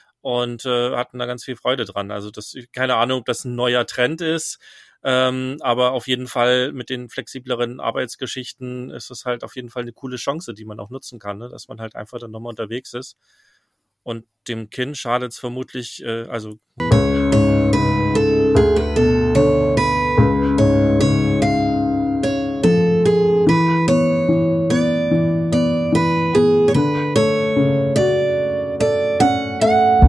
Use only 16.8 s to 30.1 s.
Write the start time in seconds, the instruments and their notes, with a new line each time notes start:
Already playing: felt piano E2 B2 E3, steel-string acoustic guitar B4
16.91 felt piano C#2, steel-string acoustic guitar C#5
17.32 felt piano G#2, steel-string acoustic guitar C#5
17.73 felt piano C#3, steel-string acoustic guitar B4
18.15 steel-string acoustic guitar A4
18.55 felt piano D2, steel-string acoustic guitar G#4
18.76 steel-string acoustic guitar B4
18.96 felt piano B2, steel-string acoustic guitar A4
19.35 felt piano D3, steel-string acoustic guitar C#5
19.77 steel-string acoustic guitar B4
20.18 felt piano C#2
20.58 felt piano G#2, steel-string acoustic guitar C#5
20.99 felt piano C#3, steel-string acoustic guitar C#5
21.42 steel-string acoustic guitar F5
22.23 steel-string acoustic guitar C#5
22.63 felt piano F3, steel-string acoustic guitar A4
23.05 steel-string acoustic guitar G#4
23.47 felt piano E3, steel-string acoustic guitar B4
23.88 felt piano B3, steel-string acoustic guitar C#5
24.28 felt piano E3
24.70 felt piano B3, steel-string acoustic guitar D5
25.11 felt piano E3
25.52 felt piano B3, steel-string acoustic guitar D5
25.92 felt piano E3, steel-string acoustic guitar B4
26.34 felt piano B3, steel-string acoustic guitar G#4
26.68 steel-string acoustic guitar C#5
26.74 felt piano D3, steel-string acoustic guitar B4
27.16 felt piano A3, steel-string acoustic guitar C#5
27.56 felt piano C#3
27.96 felt piano F#4, steel-string acoustic guitar D5
28.80 felt piano A4, steel-string acoustic guitar D5
29.20 felt piano C#4, steel-string acoustic guitar F#5
29.61 felt piano A3, steel-string acoustic guitar F#5
30.02 upright bass D2, felt piano D3